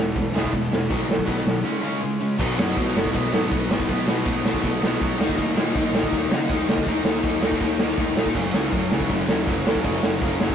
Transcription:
Already playing: picked electric bass E1, distorted electric guitar E2 B2 E3 G#3
0.14 picked electric bass E1, distorted electric guitar E2 B2 E3 G#3, kick, open hi-hat
0.33 picked electric bass E1, distorted electric guitar E2 B2 E3 G#3 B3, snare
0.44 kick
0.51 picked electric bass E1, distorted electric guitar E2 B2 E3 G#3, kick, open hi-hat
0.71 picked electric bass E1, distorted electric guitar E2 B2 E3 G#3, snare
0.89 picked electric bass B1, distorted electric guitar B2 D#3 F#3 B3, kick, open hi-hat
1.07 picked electric bass B1, distorted electric guitar B2 D#3 F#3 B3, snare
1.19 kick
1.25 picked electric bass B1, distorted electric guitar B2 D#3 F#3, kick, open hi-hat
1.29 distorted electric guitar B3
1.44 picked electric bass B1, distorted electric guitar B2 D#3 F#3 B3, snare
1.65 distorted electric guitar C#3 G#3 C#4
1.83 distorted electric guitar C#3 G#3 C#4
2.01 distorted electric guitar C#3 G#3 C#4
2.21 distorted electric guitar C#3 G#3 C#4
2.38 picked electric bass B1, distorted electric guitar B2 F#3 B3 D#4, kick, crash
2.56 picked electric bass F#2, distorted electric guitar B2 F#3 B3 D#4, snare
2.76 distorted electric guitar B2 F#3 B3 D#4, picked electric bass B2, kick, ride
2.94 picked electric bass F#1, distorted electric guitar B2 F#3 B3 D#4, snare
3.05 kick
3.12 picked electric bass B1, distorted electric guitar B2 F#3 B3 D#4, kick, ride
3.32 picked electric bass G#2, distorted electric guitar B2 F#3 B3 D#4, snare
3.51 picked electric bass B1, distorted electric guitar B2 F#3 B3 D#4, kick, ride
3.69 picked electric bass G#1, distorted electric guitar B2 F#3 B3 D#4, snare
3.80 kick
3.88 picked electric bass B1, distorted electric guitar B2 F#3 B3 D#4, kick, ride
4.06 picked electric bass B1, distorted electric guitar B2 F#3 B3 D#4, snare
4.25 picked electric bass B1, distorted electric guitar B2 F#3 B3 D#4, kick, ride
4.44 picked electric bass B1, distorted electric guitar B2 F#3 B3 D#4, snare
4.54 kick
4.63 picked electric bass B1, distorted electric guitar B2 F#3 B3 D#4, kick, ride
4.82 distorted electric guitar B2 F#3 B3 D#4, snare
5.00 picked electric bass B1, distorted electric guitar B2 F#3 B3 D#4, kick, ride
5.18 picked electric bass D#2, distorted electric guitar D#3 F#3 A#3 D#4, snare
5.29 kick
5.38 picked electric bass D#2, distorted electric guitar D#3 F#3 A#3 D#4, kick, ride
5.55 picked electric bass A#2, distorted electric guitar D#3 F#3 A#3 D#4, snare
5.75 distorted electric guitar D#3 F#3 A#3 D#4, picked electric bass D#3, kick, ride
5.91 picked electric bass A#1, distorted electric guitar D#3 F#3 A#3, snare
5.96 distorted electric guitar D#4
6.03 kick
6.12 picked electric bass D#2, distorted electric guitar D#3 F#3 A#3 D#4, kick, ride
6.30 picked electric bass C#3, distorted electric guitar D#3 F#3 A#3 D#4, snare
6.49 picked electric bass D#2, distorted electric guitar D#3 F#3 A#3 D#4, kick, ride
6.68 picked electric bass C#2, distorted electric guitar D#3 F#3 A#3 D#4, snare
6.78 kick
6.86 picked electric bass D#2, distorted electric guitar D#3 F#3 A#3 D#4, kick, ride
7.04 picked electric bass D#2, distorted electric guitar D#3 F#3 A#3 D#4, snare
7.22 picked electric bass D#2, distorted electric guitar D#3 F#3 A#3 D#4, kick, ride
7.41 picked electric bass D#2, distorted electric guitar D#3 F#3 A#3 D#4, snare
7.52 kick
7.60 picked electric bass D#2, distorted electric guitar D#3 F#3 A#3 D#4, kick, ride
7.79 distorted electric guitar D#3 F#3 A#3 D#4, snare
7.96 picked electric bass D#2, distorted electric guitar D#3 F#3 A#3 D#4, kick, ride
8.16 picked electric bass A#2, distorted electric guitar D#3 F#3 A#3 D#4, snare
8.26 kick
8.34 picked electric bass F#1, distorted electric guitar F#2 C#3 F#3 A#3 C#4, kick, crash
8.52 picked electric bass C#2, distorted electric guitar F#2 C#3 F#3 A#3 C#4, snare
8.71 distorted electric guitar F#2 C#3 F#3 A#3 C#4, picked electric bass F#2, kick, ride
8.90 picked electric bass C#2, distorted electric guitar F#2 C#3 F#3 A#3 C#4, snare
9.00 kick
9.09 picked electric bass F#1, distorted electric guitar F#2 C#3 F#3 A#3 C#4, kick, ride
9.27 picked electric bass D#2, distorted electric guitar F#2 C#3 F#3 A#3 C#4, snare
9.46 picked electric bass F#1, distorted electric guitar F#2 C#3 F#3 A#3 C#4, kick, ride
9.65 picked electric bass D#2, distorted electric guitar F#2 C#3 F#3 A#3 C#4, snare
9.75 kick
9.84 picked electric bass F#1, distorted electric guitar F#2 C#3 F#3 A#3 C#4, kick, ride
10.03 picked electric bass F#1, distorted electric guitar F#2 C#3 F#3 A#3 C#4, snare
10.21 picked electric bass F#1, distorted electric guitar F#2 C#3 F#3 A#3 C#4, kick, ride
10.40 picked electric bass F#1, distorted electric guitar F#2 C#3 F#3 A#3 C#4, snare
10.49 kick

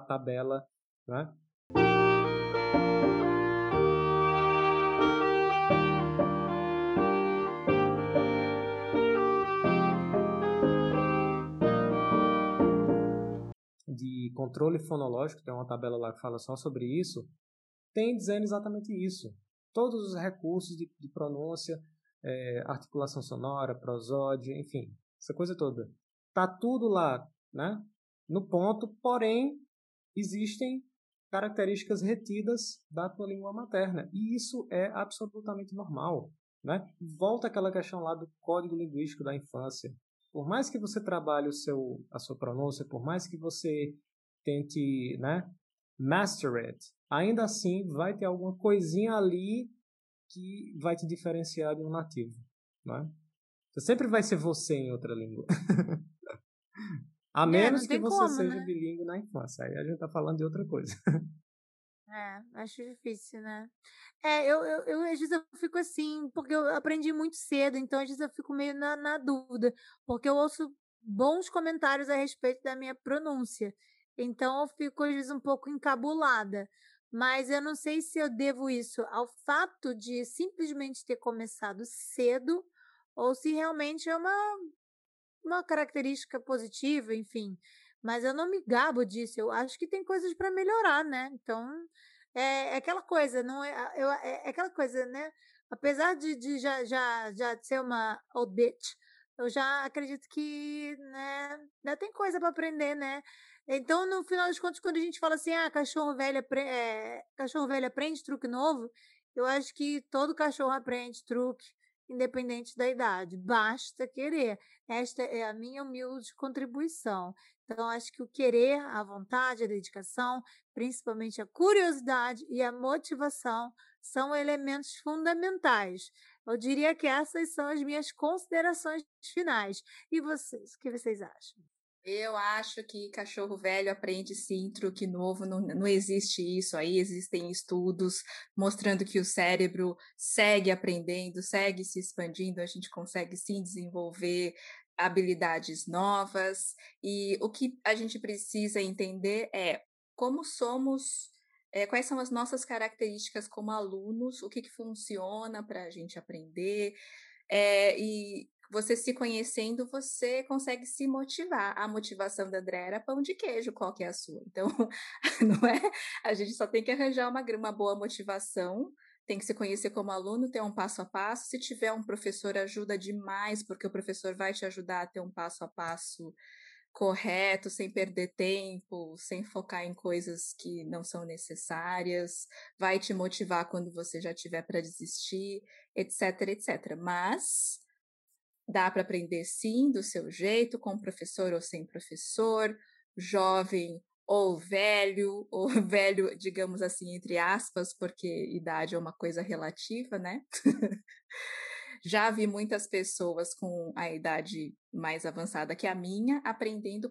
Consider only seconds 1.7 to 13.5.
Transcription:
1.75 grand piano A#1 A#2 D#4 F#4 A#4, saxophone section A#3 D#4 G4
1.81 grand piano G4
2.24 saxophone section A#4
2.52 saxophone section D4 F4 A#4
2.73 grand piano A#1 A#2 D4 F4 A#4
3.02 grand piano D4 F4 G4
3.21 saxophone section A#3 D4 F4
3.71 grand piano D#2 D#3 D#4 G4 A#4, saxophone section A#3 D#4 G4
4.98 grand piano D#4 G4 A4, saxophone section A#4
5.05 grand piano A#4
5.21 saxophone section G4
5.50 saxophone section G4
5.69 grand piano D#2 D#3 G3 D#4 F4 D5, saxophone section A#3 D4 G4
5.98 saxophone section F4
6.19 grand piano G3 D4 F4 D5, saxophone section G4
6.47 saxophone section A#3 D4 F4
6.96 grand piano G3 D4 F4 A#4, saxophone section A#3 D4 G4
7.46 saxophone section F4
7.67 grand piano G#1 G#2 A#3 D4 G4 C5, saxophone section A#3 C4 G4
7.96 saxophone section D4 G4 A#4
8.15 grand piano A#3 D4 G4 D5
8.93 grand piano A#3 D4 G4 A#4, saxophone section A#4
9.15 saxophone section G4
9.43 saxophone section G4
9.64 grand piano F1 F2 G#3 F4 G4 D#5, saxophone section C4 D#4 G4
9.92 saxophone section F4
10.13 grand piano G#3 F4 G4 D#5, saxophone section G4
10.42 saxophone section C4 D#4 G#4
10.62 grand piano D#2 D#3 G#3 C4 D#4 C5
10.91 grand piano G#3 C4 D#4 B4, saxophone section C4 D#4 G4
10.97 grand piano C5
11.61 grand piano A#1 A#2 G3 A#3 D#4 A#4, saxophone section G3 A#3 D#4
11.90 saxophone section A#3 D#4 G4
12.11 grand piano G3 A#3 D#4 A4
12.17 grand piano A#4
12.59 grand piano A#1 A#2 G#3 D4 F4 A#4
12.88 grand piano G#3 D4 F4 A#4

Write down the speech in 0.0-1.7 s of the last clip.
tabela, né?